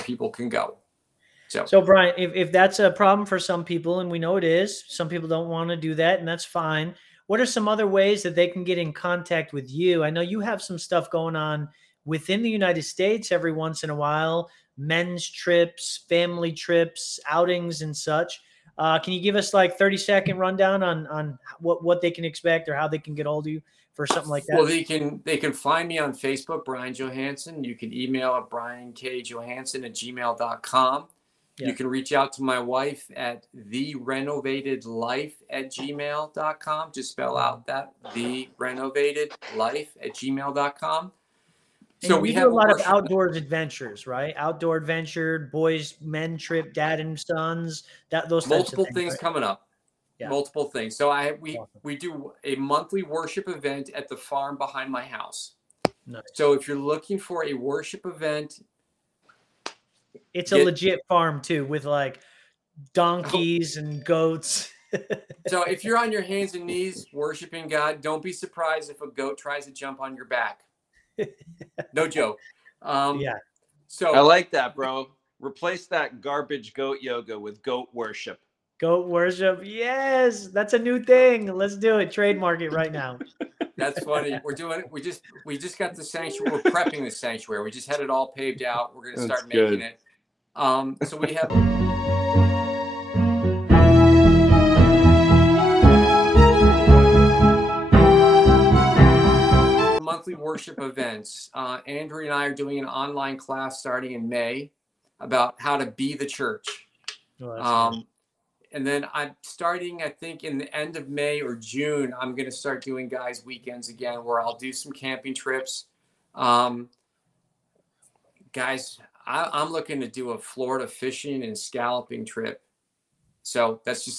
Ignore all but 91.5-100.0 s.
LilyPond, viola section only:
\new Staff \with { instrumentName = "Viola section" } { \clef bass \time 4/4 \key fis \mixolydian \tempo 4 = 114 << { r1 | e'1~ | e'1 | e'1 | } \\ { ais8 fis'8 cis'8 ais8 r4 ais8 fis'8 | e8 r8 gis8 e8 e8 e8 gis8 r8 | cis8 r8 gis8 e8 cis8 e8 gis8 r8 | e8 r8 c'8 g8 e8 g8 c'8 r8 | } >> }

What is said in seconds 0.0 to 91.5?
people can go. So, So Brian, if, if that's a problem for some people, and we know it is, some people don't want to do that, and that's fine. What are some other ways that they can get in contact with you? I know you have some stuff going on within the United States every once in a while, men's trips, family trips, outings, and such. Uh, can you give us like 30 second rundown on on what, what they can expect or how they can get hold of you for something like that? well, they can they can find me on Facebook, Brian Johansson. You can email at briankjohansson at gmail.com. Yeah. You can reach out to my wife at the renovated life at gmail.com. Just spell out that the renovated life at gmail.com. So we do a lot of outdoors adventures, right? Outdoor adventure, boys, men trip, dad and sons, that those multiple of things right? coming up. Yeah. Multiple things. So I we Awesome. we do a monthly worship event at the farm behind my house. Nice. So if you're looking for a worship event, It's a Get- legit farm too, with like donkeys and goats. so if you're on your hands and knees worshiping God, don't be surprised if a goat tries to jump on your back. No joke. Um, yeah, So I like that, bro. Replace that garbage goat yoga with goat worship. goat worship. Yes, that's a new thing. Let's do it. Trademark it right now. That's funny. We're doing it. We just we just got the sanctuary. We're prepping the sanctuary. We just had it all paved out. We're gonna That's start making good. it. Um, so we have